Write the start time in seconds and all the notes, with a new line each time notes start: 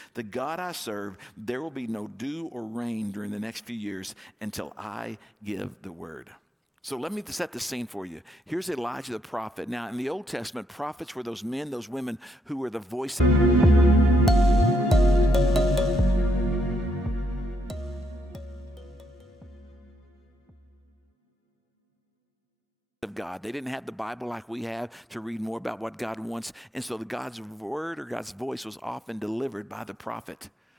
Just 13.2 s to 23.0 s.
Already playing: C#2 C#3 G#3 B3 F4
13.63 C#2
14.27 F#1 F#3 A#3 F5
14.60 C#3
14.91 F#1 D#5
15.35 C#5
15.56 D#5
15.77 C#5
15.99 F#1
16.85 F#2
17.06 F#1
17.70 C#2 G#3 B3 F4 D#5
18.35 C#2 C#5
18.77 B4
19.00 C#5
19.20 G#2 B4
19.31 C#2
19.42 C#2
20.49 C#2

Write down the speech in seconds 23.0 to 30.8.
of God. They didn't have the Bible like we have to read more about what God wants. And so the God's word or God's voice was often delivered by the prophet.